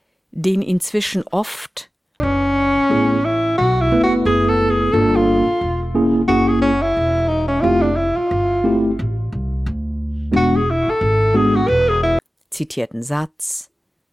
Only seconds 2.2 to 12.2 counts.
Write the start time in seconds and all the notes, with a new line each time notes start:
2.23 F#1 C#4
2.78 muted upright bass stroke
2.90 A1 A3 B3 E4 G#4
3.25 E4
3.58 B1 F#4
3.81 E4
3.92 F#1 A3 B3 E4 B4
4.04 F#4
4.25 F#1 G#4
4.49 A4
4.70 G#4
4.92 G1 A#3 D4 F4 A4
5.16 F4
5.47 muted upright bass stroke
5.61 E1
5.94 A#3 C#4 E4 G#4
6.28 F#1 A#3 C#4 E4 F#4 G#4
6.49 G#4
6.62 C#4
6.82 E4
6.97 E1
7.28 D#4
7.48 C#4
7.61 F1 A3 C4 E4 F4 G4
7.82 D4
7.96 E4
8.17 F4, muted upright bass stroke
8.31 G1
8.64 A3 C4 E4 G4
8.99 A1
9.32 C2
9.66 D2
10.32 E1 G#3 B3 D4 F#4
10.37 F#4
10.56 G#4
10.70 E4
10.87 A4, muted upright bass stroke
11.01 G#1
11.34 G#3 B3 D4 F#4 G#4
11.56 F#4
11.68 E1 B4
11.89 G#4
12.03 E4